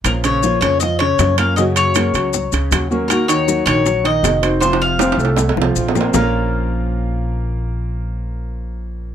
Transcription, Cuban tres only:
X:1
M:4/4
L:1/8
Q:1/4=158
K:Bbm
V:1 name="Cuban tres"
B d2 d e d2 f | e d6 z | B d2 d2 e3 | c f3 z4 |
f8- | f8 |]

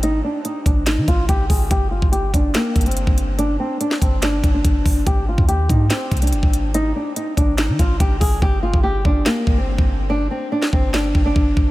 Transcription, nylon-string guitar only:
X:1
M:4/4
L:1/16
Q:1/4=143
K:Gphr
V:1 name="Nylon-string guitar"
E2 D2 E2 D2 E2 F2 G2 A2 | G2 F2 G2 D2 B,3 C4- C | D2 C2 D2 C2 D3 D4- D | G2 F2 G2 E2 C3 D4- D |
E2 D2 E2 D2 E2 F2 G2 A2 | G2 F2 G2 D2 B,3 C4- C | D2 C2 D2 C2 D3 D4- D |]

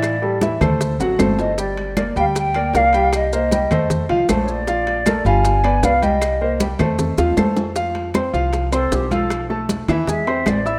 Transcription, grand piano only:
X:1
M:4/4
L:1/8
Q:1/4=156
K:Gm
V:1 name="Grand piano"
[=E,=E=e] [G,GA] [E,Ee] [A,Ac]2 [^F,^F^f] [A,Ac]2 | [G,Gg]2 [B,Bd] [G,Gg]2 [B,Bd] [B,Bd] [G,Gg]- | [G,Gg] [B,Bc] [G,Gg] [A,Ac]2 [F,Ff] [A,Ac]2 | [F,Ff]2 [A,AB] [G,Ff]2 [=B,=Bd] [B,Bd] [G,Gg]- |
[G,Gg] [B,Bc] [G,Gg] [A,Ac]2 [F,Ff] [A,Ac]2 | [K:F] [F,Ff]2 [Ccc'] [F,Ff]2 [Ccc']2 [F,Ff]- | [F,Ff] [A,Aa]2 [E,Ee] [^G,^G^g] [^B,^B^b]2 [Eee'] |]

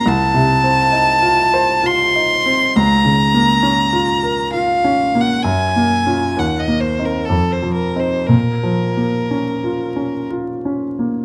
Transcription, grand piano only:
X:1
M:3/4
L:1/8
Q:1/4=65
K:Bbm
V:1 name="Grand piano"
(3C,, C, C (3E F c (3F E C | (3D,, D, B, (3D F B (3F D B, | (3G,, B, [DF] (3E,, B, [CE] (3F,, F, [CE] | (3B,, F, B, (3D F D (3F D B, |]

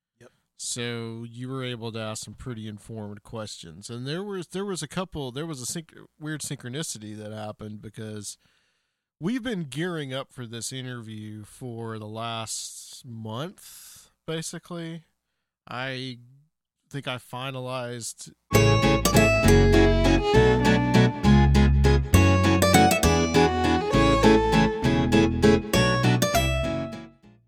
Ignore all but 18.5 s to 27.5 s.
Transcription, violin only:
X:1
M:3/4
L:1/8
Q:"Swing" 1/4=200
K:A
V:1 name="Violin"
z6 | z2 E3 G | A2 D4 | z6 |
z6 | z2 F3 G | c2 A4 | z6 |
z6 | z6 |]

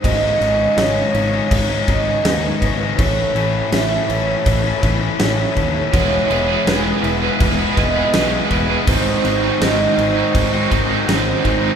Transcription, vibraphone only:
X:1
M:4/4
L:1/8
Q:1/4=82
K:E
V:1 name="Vibraphone"
d2 c c2 z B2 | c2 e c2 z c2 | c2 B B2 d B2 | ^B2 d B2 z B2 |]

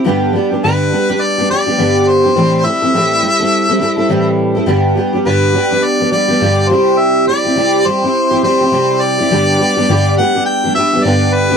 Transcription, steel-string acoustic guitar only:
X:1
M:4/4
L:1/16
Q:"Swing 16ths" 1/4=104
K:G
V:1 name="Steel-string acoustic guitar"
[G,,D,G,B,DG]2 [G,B,DG] [G,B,DG] [G,,D,G,B,DG]2 [G,B,DG] [G,B,DG]2 [G,B,DG] [G,B,DG] [G,B,DG] [G,,D,G,B,DG]3 [G,B,DG] | [A,,E,G,CEA]2 [G,CEA] [G,CEA] [A,,E,G,CEA]2 [G,CEA] [G,CEA]2 [G,CEA] [G,CEA] [G,CEA] [A,,E,G,CEA]3 [G,CEA] | [G,,D,G,B,DG]2 [G,B,DG] [G,B,DG] [G,,D,G,B,DG]2 [G,B,DG] [G,B,DG]2 [G,B,DG] [G,B,DG] [G,B,DG] [G,,D,G,B,DG]2 [C,G,CEG]2- | [C,G,CEG]2 [G,CEG] [CEG] [C,G,CEG]2 [G,CEG] [CEG]2 [CEG] [G,CEG] [CEG] [C,G,CEG]3 [CEG] |
[G,,D,G,B,DG]2 [G,B,DG] [G,B,DG] [G,,D,G,B,DG]2 [G,B,DG] [G,B,DG]2 [G,B,DG] [G,B,DG] [G,B,DG] [G,,D,G,B,DG]3 [G,B,DG] |]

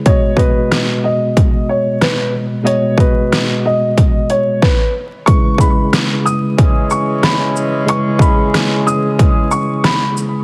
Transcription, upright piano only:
X:1
M:4/4
L:1/8
Q:"Swing 16ths" 1/4=92
K:C#m
V:1 name="Upright piano"
c B2 d2 c B z | c B2 d2 c B z | c' b2 d'2 c' b z | c' b2 d'2 c' b z |]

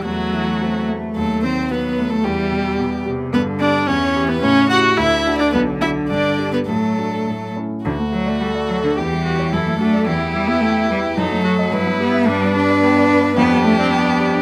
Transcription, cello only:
X:1
M:2/4
L:1/16
Q:1/4=109
K:Em
V:1 name="Cello" clef=bass
A,8 | F,4 F,4 | E,4 B,,2 C,2 | [K:D] D,4 E,4 |
C,4 D,4- | D,8 | F,6 z2 | D,2 F, A, G,2 F, D, |
E,6 A,2 | E,2 G, B, A,2 G,2 | F,6 B,2 | [K:G] G,2 D6 |
B,2 A, C B,4 |]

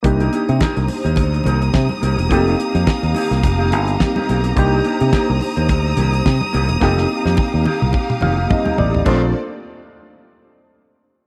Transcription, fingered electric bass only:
X:1
M:4/4
L:1/16
Q:"Swing 16ths" 1/4=106
K:Bb
V:1 name="Fingered electric bass" clef=bass
C,,2 z C, z C,, z E,, D,,2 C,,2 C, z C,, =E,,, | F,,,2 z F,, z E,, z C,, F,,,2 G,,,2 z2 _C,,2 | C,,2 z C, z C,, z E,, D,,2 C,,2 C, z C,, =E,,, | F,,,2 z F,, z E,, z C,, z2 F,,,2 z2 A,,,2 |
B,,,2 z12 z2 |]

